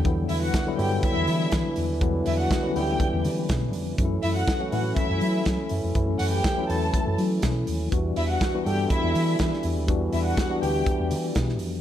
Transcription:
<<
  \new Staff \with { instrumentName = "Violin section" } { \time 4/4 \key e \dorian \tempo 4 = 122 r8 <e' e''>16 <fis' fis''>8. <g' g''>8 <e' e''>4. r8 | r8 <e' e''>16 <fis' fis''>8. <g' g''>4 r4. | r8 <e' e''>16 <fis' fis''>8. <fis' fis''>8 <e' e''>4. r8 | r8 <fis' fis''>16 <g' g''>8. <a' a''>4 r4. |
r8 <e' e''>16 <fis' fis''>8. <g' g''>8 <e' e''>4. r8 | r8 <e' e''>16 <fis' fis''>8. <g' g''>4 r4. | }
  \new Staff \with { instrumentName = "French horn section" } { \time 4/4 \key e \dorian <e d' e' b'>1~ | <e d' e' b'>1 | <e cis' e' a'>1~ | <e cis' e' a'>1 |
<e g d' e'>1~ | <e g d' e'>1 | }
  \new Staff \with { instrumentName = "Tine electric piano" } { \time 4/4 \key e \dorian <d fis g b e'>4 r16 <d fis g b e'>16 <d fis g b e'>4.~ <d fis g b e'>16 r8. | <d fis g b e'>4 r16 <d fis g b cis'>16 <d e g b e'>4.~ <d e g b e'>16 r8. | <e fis a cis' dis' e'>4 r16 <e fis a cis' fis'>16 <e fis a cis' e'>4.~ <e fis a cis' e'>16 r8. | <e fis a cis' e'>4 r16 <e fis a cis' e'>16 <e fis a cis' e'>4.~ <e fis a cis' e'>16 r8. |
<e g b d' fis'>4 r16 <e g b d' fis'>16 <e g b d' a'>4.~ <e g b d' a'>16 r8. | <e g b d' fis'>4 r16 <e g b d' fis'>16 <e g b d' g'>4.~ <e g b d' g'>16 r8. | }
  \new Staff \with { instrumentName = "Fingered electric bass" } { \clef bass \time 4/4 \key e \dorian e,8 e,8 r8 g,8 r16 e,16 e8 e16 r16 e,16 dis,16 | e,8 e,8 r8 d,8 r16 e,16 e8 b,8 f,8 | fis,8 fis,8 r8 a,8 r16 fis,16 fis8 fis16 r16 fis,16 f,16 | fis,8 fis,8 r8 e,8 r16 fis,16 fis8 b,8 dis,8 |
e,8 e,8 r8 g,8 r16 e,16 e8 e16 r16 e,16 dis,16 | e,8 e,8 r8 d,8 r16 e,16 e8 b,8 f,8 | }
  \new DrumStaff \with { instrumentName = "Drums" } \drummode { \time 4/4 <hh bd>8 hho8 <hh bd sn>8 hho8 <hh bd>8 hho8 <hh bd sn>8 hho8 | <hh bd>8 hho8 <hh bd sn>8 hho8 <hh bd>8 hho8 <hh bd sn>8 hho8 | <hh bd>8 hho8 <hh bd sn>8 hho8 <hh bd>8 hho8 <hh bd sn>8 hho8 | <hh bd>8 hho8 <hh bd sn>8 hho8 <hh bd>8 hho8 <hh bd sn>8 hho8 |
<hh bd>8 hho8 <hh bd sn>8 hho8 <hh bd>8 hho8 <hh bd sn>16 sn16 hho8 | <hh bd>8 hho8 <hh bd sn>8 hho8 <hh bd>8 hho8 <hh bd sn>16 sn16 hho8 | }
>>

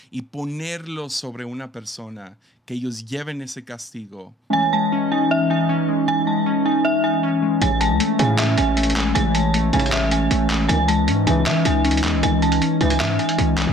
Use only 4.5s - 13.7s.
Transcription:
<<
  \new Staff \with { instrumentName = "Synth bell" } { \time 4/4 \key cis \minor \tempo 4 = 156 gis''8 a''4 gis''8 e''8 gis''4. | gis''8 a''4 gis''8 e''8 gis''4. | gis''8 a''4 gis''8 e''8 gis''4. | gis''8 a''4 gis''8 e''8 gis''4. |
gis''8 a''4 gis''8 e''8 gis''4. | gis''8 a''4 gis''8 e''8 gis''4. | }
  \new Staff \with { instrumentName = "Ambient pad" } { \time 4/4 \key cis \minor << { <e dis''>1~ | <e dis''>1 | <cis'' e''>1~ | <cis'' e''>1 |
<e dis''>1~ | <e dis''>1 | } \\ { cis'1~ | cis'1~ | cis'1~ | cis'1 |
cis'1~ | cis'1 | } >> }
  \new Staff \with { instrumentName = "Synth keys" } { \time 4/4 \key cis \minor e8 gis8 cis'8 dis'4 dis'8 cis'8 gis8 | e8 gis8 cis'8 dis'4 dis'8 cis'8 gis8 | e8 gis8 a8 cis'4 cis'8 a8 gis8 | e8 gis8 a8 cis'4 cis'8 a8 gis8 |
e8 gis8 cis'8 dis'4 dis'8 cis'8 gis8 | e8 gis8 cis'8 dis'4 dis'8 cis'8 gis8 | }
  \new Staff \with { instrumentName = "Brass ensemble" } { \clef bass \time 4/4 \key cis \minor r1 | r1 | <a,, gis, cis>16 r4 r16 <a,, gis, cis>8. r4. r16 | <a,, gis, cis>16 r4 r16 <a,, gis, cis>8. r4. r16 |
<gis,, e, dis>16 r4 r16 <cis, gis, e>8. r4. r16 | <gis,, e, dis>16 r4 r16 <cis, gis, e>8. r4. r16 | }
  \new Staff \with { instrumentName = "808-style bass" } { \clef bass \time 4/4 \key cis \minor r1 | r1 | a,,8. cis,16 r8 a,4 a,,4. | a,,4. a,,4. a,,4 |
cis,4 gis,8 cis,8 e8 cis,4 e,16 cis,16 | cis,4 r8 cis,8 gis,8 r8 cis,8 bis,,16 cis,16 | }
  \new DrumStaff \with { instrumentName = "Drums" } \drummode { \time 4/4 r4 r4 r4 r4 | r4 r4 r4 r4 | hh8 hh8 hh8 hh8 <hc hh>8 hh8 \tuplet 3/2 { hh16 hh16 hh16 <hc hh>16 r16 r16 } | hh8 hh8 \tuplet 3/2 { hh16 r16 r16 hh16 hh16 hh16 } <hc hh>8 hh8 hh8 <hc hh>8 |
hh8 hh8 hh8 hh8 <hc hh>8 hh8 \tuplet 3/2 { hh16 hh16 hh16 <hc hh>16 r16 r16 } | hh8 hh16 hh16 hh8 hh16 hh16 <hc hh>8 hh16 hh16 hh8 <hc hh>8 | }
>>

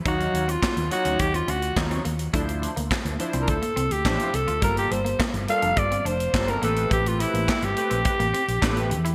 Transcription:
<<
  \new Staff \with { instrumentName = "Alto saxophone" } { \time 4/4 \key a \phrygian \tempo 4 = 105 ges'8. f'8. ges'8 g'16 f'16 ges'8 r4 | r4. r16. bes'32 a'8. g'8. a'8 | bes'16 g'16 c''8 r8 f''8 d''16. d''32 c''8. bes'16 a'8 | g'16 f'16 e'8 e'16 g'2~ g'8 r16 | }
  \new Staff \with { instrumentName = "Analog polysynth" } { \time 4/4 \key a \phrygian <ges ees' des'' f''>8 r4 <ges ees' f' des''>8 r4 <ges ees' f' des''>8 r8 | <f d' e' c''>8 r4 <f d' e' c''>8 r4 <f d' e' c''>8 r8 | <g bes f' a'>8 r4 <g bes f' a'>8 r4 <g bes f' a'>8 <a c' g' b'>8~ | <a c' g' b'>4 r8 <a c' g' b'>8 r4 <a c' g' b'>8 r8 | }
  \new Staff \with { instrumentName = "Clean electric guitar" } { \time 4/4 \key a \phrygian ees'16 r8 c'16 c'16 r8 des'16 r16 c'16 des'16 r8 c'16 bes16 r16 | a16 r8 bes16 bes16 r8 c'16 r16 bes16 c'16 r16 d'16 r8 f'16 | g16 r8 bes16 bes16 r8 d'16 r16 c'16 d'16 r8 c'16 bes16 r16 | a16 r8 bes16 bes16 r8 c'16 r16 bes16 c'16 r16 d'16 r8 e'16 | }
  \new Staff \with { instrumentName = "Fingered electric bass" } { \clef bass \time 4/4 \key a \phrygian ees,8 ees,8 r16 ees,16 r16 d,16 ees,8 d,8 ees,8 ees,8 | d,8. d,16 r16 d,16 r16 c,16 d,16 r16 c,16 d,16 a,,16 r16 c,16 d,16 | g,,8 g,,8 r16 g,,16 r16 f,,16 g,,8 f,,8 g,,8 a,,8 | a,,8. a,,16 r16 g,,16 r16 bes,,16 r16 a,,16 r16 bes,,16 a,,8 e,8 | }
  \new DrumStaff \with { instrumentName = "Drums" } \drummode { \time 4/4 <hh bd>16 hh16 hh16 hh16 <hc bd sn>16 hh16 hh16 hh16 <hh bd>16 hh16 hh16 hh16 <hc bd sn>16 hh16 hh16 hh16 | <hh bd>16 hh16 hh16 hh16 <hc bd sn>16 hh16 hh16 hh16 <hh bd>16 hh16 hh16 hh16 <hc bd sn>16 hh16 hh16 hh16 | <hh bd>16 hh16 hh16 hh16 <hc bd sn>16 hh16 hh16 hh16 <hh bd>16 hh16 hh16 hh16 <hc bd sn>16 hh16 hh16 hh16 | <hh bd>16 hh16 hh16 hh16 <hc bd sn>16 hh16 hh16 hh16 <hh bd>16 hh16 hh16 hh16 <hc bd sn>16 hh16 hh16 hh16 | }
>>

